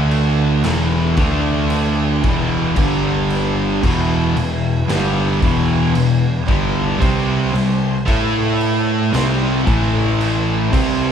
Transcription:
0.00 0.60 D2 loud
0.00 0.62 D3 medium
0.00 0.63 A3 loud
0.00 0.62 D4 medium
0.00 0.63 D4 loud
0.00 0.63 A4 medium
0.00 0.62 A5 medium
0.11 crash medium
0.63 1.14 E1 loud
0.63 1.16 E2 loud
0.63 1.16 B2 loud
0.63 1.17 E3 loud
0.63 1.17 E4 medium
0.63 1.16 B4 medium
0.63 1.17 G5 medium
0.63 snare loud
0.63 crash medium
1.16 2.20 D2 medium
1.16 2.22 D3 medium
1.16 2.23 A3 medium
1.16 2.23 D4 medium
1.16 2.22 A4 medium
1.16 2.22 A5 medium
1.16 kick loud
1.16 crash medium
1.70 crash medium
2.23 2.73 E1 loud
2.23 2.75 E2 medium
2.23 2.75 B2 medium
2.23 2.76 E3 medium
2.23 2.76 E4 medium
2.23 2.76 B4 medium
2.23 6.98 G5 medium
2.23 kick loud
2.23 crash medium
2.76 3.79 G1 loud
2.76 3.81 G2 medium
2.76 3.81 D3 loud
2.76 3.82 G3 loud
2.76 3.82 D4 medium
2.76 3.83 G4 medium
2.76 kick loud
2.76 crash medium
3.30 snare soft
3.30 crash medium
3.82 4.33 E1 medium
3.82 4.34 E2 medium
3.82 4.34 B2 medium
3.82 4.35 E3 loud
3.82 6.98 E4 medium
3.82 6.98 B4 medium
3.82 kick loud
3.82 crash medium
4.35 4.86 E1 medium
4.35 4.78 E2 medium
4.35 4.78 B2 medium
4.35 crash medium
4.88 5.39 G1 medium
4.88 5.40 G2 loud
4.88 5.41 D3 loud
4.88 5.41 G3 loud
4.88 snare loud
4.88 crash medium
5.41 5.92 E1 medium
5.41 5.92 E2 medium
5.41 5.93 B2 loud
5.41 5.94 E3 loud
5.41 kick loud
5.41 crash medium
5.94 6.45 E1 medium
5.94 6.37 E2 medium
5.94 6.37 B2 medium
5.94 crash medium
6.47 6.98 G1 loud
6.47 6.99 G2 medium
6.47 7.00 D3 medium
6.47 6.99 G3 medium
6.47 kick loud
6.47 crash medium
7.00 7.51 C2 loud
7.00 7.52 C3 loud
7.00 7.52 G3 loud
7.00 7.53 C4 loud
7.00 8.07 G4 medium
7.00 8.07 C5 medium
7.00 8.07 C6 medium
7.00 kick loud
7.00 crash medium
7.53 8.03 C2 medium
7.53 7.97 C3 medium
7.53 7.97 G3 medium
7.53 snare soft
7.53 crash medium
8.08 9.10 A2 loud
8.08 9.12 A3 medium
8.08 9.12 E4 medium
8.08 9.13 E4 medium
8.08 9.13 A4 loud
8.08 9.13 A4 medium
8.08 9.13 A5 medium
8.08 kick loud
8.08 crash medium
8.61 crash medium
9.13 9.62 C2 loud
9.13 9.65 C3 loud
9.13 9.66 G3 loud
9.13 9.66 C4 loud
9.13 9.67 G4 medium
9.13 9.66 C5 medium
9.13 9.67 C6 medium
9.13 snare loud
9.13 crash medium
9.66 10.69 A1 medium
9.66 10.70 A2 medium
9.66 10.71 E3 medium
9.66 10.71 A3 loud
9.66 10.71 E4 medium
9.66 10.72 A4 medium
9.66 10.71 A5 medium
9.66 kick loud
9.66 crash medium
10.21 crash medium
10.73 11.11 C2 loud
10.73 11.11 C3 medium
10.73 11.11 G3 medium
10.73 11.11 C4 loud
10.73 11.11 G4 medium
10.73 11.11 C5 medium
10.73 11.11 C6 medium
10.73 kick loud
10.73 crash loud

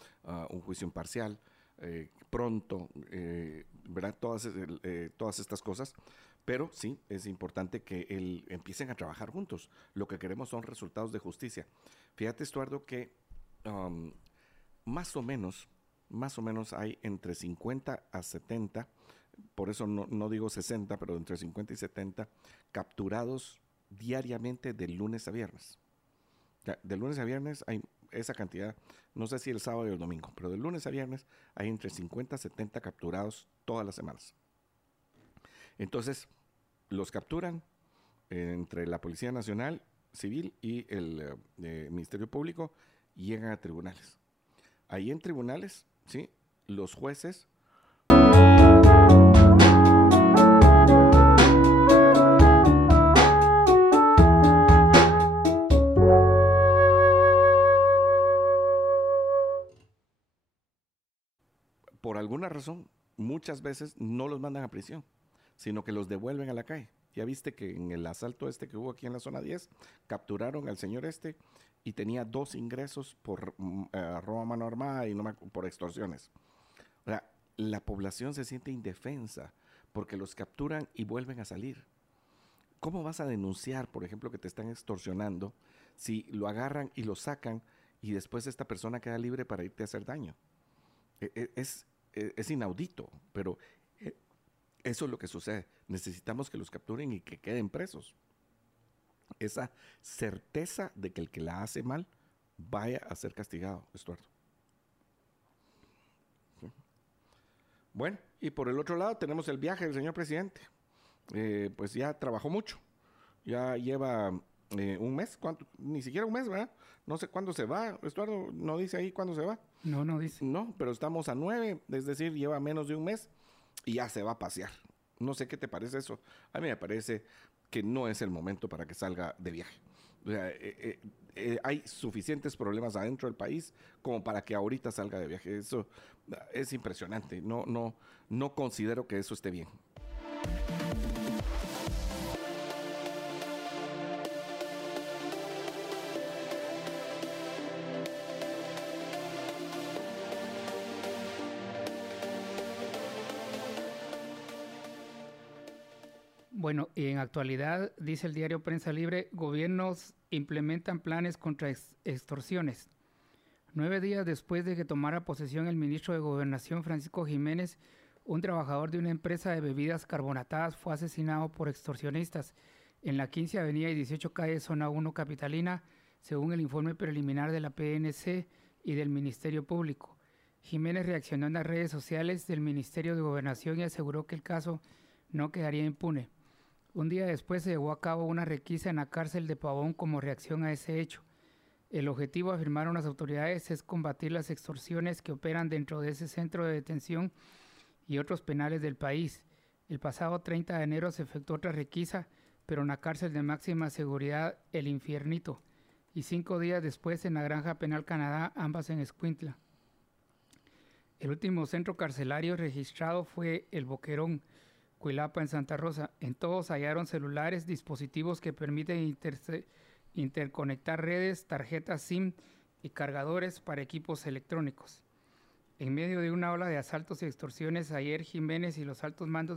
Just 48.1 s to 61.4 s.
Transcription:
48.10 48.23 C#2 medium
48.10 48.80 F#3 medium
48.10 48.35 B3 medium
48.10 48.45 C#4 medium
48.10 48.80 C#4 medium
48.10 48.41 E4 medium
48.10 48.81 E4 medium
48.10 48.81 A4 medium
48.33 48.74 F#2 medium
48.33 48.84 C#4 medium
48.33 closed hi-hat medium
48.58 48.82 E4 medium
48.58 48.77 E4 medium
48.58 kick medium
48.58 closed hi-hat medium
48.83 49.04 F#2 medium
48.83 50.58 F#3 medium
48.83 50.59 A3 medium
48.83 50.58 C#4 medium
48.83 49.02 E4 medium
48.83 50.59 E4 medium
48.83 49.10 G#4 medium
48.83 kick loud
48.83 closed hi-hat medium
49.09 49.29 F#2 medium
49.09 49.47 C#4 medium
49.09 49.36 F#4 medium
49.09 closed hi-hat medium
49.34 50.17 F#2 medium
49.34 49.61 E4 medium
49.34 kick medium
49.34 snare soft
49.34 closed hi-hat medium
49.59 50.10 G#4 medium
49.59 snare medium
49.59 closed hi-hat medium
49.85 closed hi-hat medium
50.11 50.30 E4 medium
50.11 50.36 F#4 medium
50.11 closed hi-hat medium
50.34 50.56 C#4 medium
50.34 50.62 A4 medium
50.34 closed hi-hat medium
50.60 51.03 C#2 medium
50.60 52.36 C#3 medium
50.60 52.36 C#4 medium
50.60 52.37 E4 soft
50.60 50.81 E4 medium
50.60 50.86 G#4 medium
50.60 52.37 B4 medium
50.60 kick medium
50.60 closed hi-hat medium
50.86 51.25 C#4 medium
50.86 51.14 G#4 medium
50.86 closed hi-hat medium
51.12 51.95 C#2 medium
51.12 51.40 A4 medium
51.12 kick medium
51.12 closed hi-hat medium
51.38 51.89 B4 medium
51.38 snare medium
51.38 closed hi-hat medium
51.64 closed hi-hat soft
51.88 52.08 E4 medium
51.88 52.15 C#5 medium
51.88 closed hi-hat medium
52.14 52.34 C#4 medium
52.14 52.39 E4 medium
52.14 closed hi-hat medium
52.39 52.60 D2 medium
52.39 52.59 E4 medium
52.39 52.65 G#4 loud
52.39 kick medium
52.39 closed hi-hat medium
52.64 52.86 D2 medium
52.64 53.03 D4 medium
52.64 52.91 F#4 medium
52.64 closed hi-hat soft
52.89 53.73 D2 medium
52.89 53.16 E4 medium
52.89 kick medium
52.89 closed hi-hat soft
53.14 53.68 G#4 medium
53.14 snare medium
53.14 closed hi-hat medium
53.41 closed hi-hat soft
53.66 53.94 F#4 medium
53.66 53.86 F#4 medium
53.66 closed hi-hat medium
53.92 54.11 D4 medium
53.92 54.20 A4 medium
53.92 closed hi-hat medium
54.17 54.59 E2 medium
54.17 54.37 E4 medium
54.17 55.71 G#4 medium
54.17 kick medium
54.17 closed hi-hat medium
54.42 54.80 D4 medium
54.42 closed hi-hat soft
54.68 55.52 E2 medium
54.68 kick medium
54.68 closed hi-hat medium
54.93 snare medium
54.93 closed hi-hat medium
55.20 closed hi-hat soft
55.45 55.64 E4 medium
55.45 closed hi-hat medium
55.70 55.90 C#4 medium
55.70 kick medium
55.70 closed hi-hat medium
55.96 59.63 F#1 medium
55.96 59.63 F#4 medium
55.96 59.63 C#5 medium
56.01 59.68 A4 soft
56.01 59.72 C#5 medium
56.09 59.76 F#5 soft

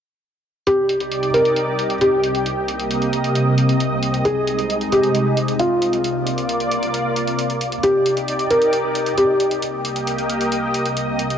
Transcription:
0.67 9.58 C2 medium
0.67 11.38 C3 medium
0.67 2.44 D#4 medium
0.67 1.25 G4 medium
0.67 4.22 G4 medium
0.67 2.44 D5 medium
0.67 closed hi-hat medium
0.89 closed hi-hat medium
1.00 closed hi-hat soft
1.12 closed hi-hat medium
1.23 closed hi-hat soft
1.34 1.92 A#4 medium
1.34 closed hi-hat medium
1.45 closed hi-hat soft
1.56 closed hi-hat medium
1.79 closed hi-hat medium
1.90 closed hi-hat soft
2.01 4.16 G4 medium
2.01 closed hi-hat medium
2.24 closed hi-hat medium
2.35 closed hi-hat soft
2.46 4.23 A#3 medium
2.46 6.01 D#5 medium
2.46 closed hi-hat medium
2.68 closed hi-hat medium
2.80 closed hi-hat soft
2.91 closed hi-hat medium
3.02 closed hi-hat soft
3.13 closed hi-hat medium
3.24 closed hi-hat soft
3.35 closed hi-hat medium
3.58 closed hi-hat medium
3.69 closed hi-hat soft
3.80 closed hi-hat medium
4.03 closed hi-hat medium
4.14 closed hi-hat soft
4.25 6.02 G#3 medium
4.25 6.02 D#4 medium
4.25 4.83 G#4 medium
4.25 closed hi-hat medium
4.47 closed hi-hat medium
4.59 closed hi-hat soft
4.70 closed hi-hat medium
4.81 closed hi-hat soft
4.92 5.50 G4 medium
4.92 closed hi-hat medium
5.03 closed hi-hat soft
5.15 closed hi-hat medium
5.37 closed hi-hat medium
5.48 closed hi-hat soft
5.59 7.74 F4 medium
5.59 closed hi-hat medium
5.82 closed hi-hat medium
5.93 closed hi-hat soft
6.04 7.82 A#3 medium
6.04 7.82 F4 medium
6.04 7.82 D5 medium
6.04 closed hi-hat medium
6.27 closed hi-hat medium
6.38 closed hi-hat soft
6.49 closed hi-hat medium
6.60 closed hi-hat soft
6.71 closed hi-hat medium
6.83 closed hi-hat soft
6.94 closed hi-hat medium
7.16 closed hi-hat medium
7.27 closed hi-hat soft
7.39 closed hi-hat medium
7.50 closed hi-hat soft
7.61 closed hi-hat medium
7.72 closed hi-hat soft
7.83 9.61 D#4 medium
7.83 9.61 G4 medium
7.83 8.42 G4 medium
7.83 9.61 D5 medium
7.83 closed hi-hat medium
8.06 closed hi-hat medium
8.17 closed hi-hat soft
8.28 closed hi-hat medium
8.39 closed hi-hat soft
8.51 9.09 A#4 medium
8.51 closed hi-hat medium
8.62 closed hi-hat soft
8.73 closed hi-hat medium
8.95 closed hi-hat medium
9.06 closed hi-hat soft
9.18 11.33 G4 medium
9.18 closed hi-hat medium
9.40 closed hi-hat medium
9.51 closed hi-hat soft
9.62 11.38 C2 medium
9.62 11.38 A#3 medium
9.62 11.38 G4 medium
9.62 11.38 D#5 medium
9.62 closed hi-hat medium
9.85 closed hi-hat medium
9.96 closed hi-hat soft
10.07 closed hi-hat medium
10.18 closed hi-hat soft
10.30 closed hi-hat medium
10.41 closed hi-hat soft
10.52 closed hi-hat medium
10.74 closed hi-hat medium
10.86 closed hi-hat soft
10.97 closed hi-hat medium
11.19 closed hi-hat medium
11.30 closed hi-hat soft

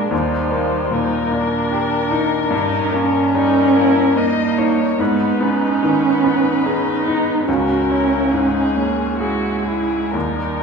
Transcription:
0.00 0.15 F3 soft
0.00 0.10 G#3 medium
0.00 0.14 A#3 soft
0.00 0.11 D4 soft
0.00 0.12 D4 medium
0.00 0.14 G#4 soft
0.00 0.11 A#4 medium
0.11 2.48 D#2 medium
0.11 1.29 G3 medium
0.11 0.90 D#4 soft
0.11 0.95 C5 medium
0.52 1.16 A#3 soft
0.91 1.56 A#2 soft
0.91 1.33 D#4 medium
0.91 3.34 A#4 medium
1.31 1.96 A#3 soft
1.31 2.54 D4 medium
1.71 2.36 G4 soft
2.11 2.51 D#4 soft
2.50 4.95 G2 medium
2.50 3.36 C#4 medium
2.50 2.95 D#4 medium
2.92 3.59 A#3 soft
2.92 4.18 C#4 medium
3.34 4.00 G3 soft
3.34 3.76 D#4 medium
3.34 4.18 A#4 medium
3.76 4.42 A#3 soft
3.76 4.16 E4 medium
4.16 4.99 A#3 medium
4.16 4.98 D#4 medium
4.16 4.83 A#4 soft
4.16 4.60 D#5 medium
4.58 4.99 D#4 soft
4.58 5.02 C#5 medium
4.99 7.44 G#2 medium
4.99 5.43 B3 medium
4.99 6.67 D#4 medium
4.99 7.49 B4 medium
5.40 6.07 B3 soft
5.40 6.65 C#4 medium
5.83 6.49 D#3 soft
6.24 6.90 B3 soft
6.64 7.07 C#4 medium
6.64 7.46 D#4 medium
6.64 7.31 G#4 soft
7.06 7.48 B3 medium
7.06 7.48 D#4 soft
7.47 10.10 C#2 soft
7.47 8.77 C#4 medium
7.47 7.92 F#4 medium
7.47 8.33 A#4 soft
7.91 8.59 C#4 soft
7.91 8.35 E4 soft
8.31 9.03 G#2 soft
8.31 8.78 D#4 medium
8.31 9.18 G#4 soft
8.75 9.21 A#3 medium
8.75 9.48 C#4 soft
8.75 9.21 C#4 soft
9.18 10.15 G#3 medium
9.18 10.16 E4 soft
9.18 9.66 F#4 soft
9.18 9.95 G#4 soft
9.64 10.14 E4 soft
9.64 10.13 G#4 soft
10.11 10.63 D#2 soft
10.11 10.63 G3 medium
10.11 10.63 D#4 soft
10.11 10.63 A#4 soft

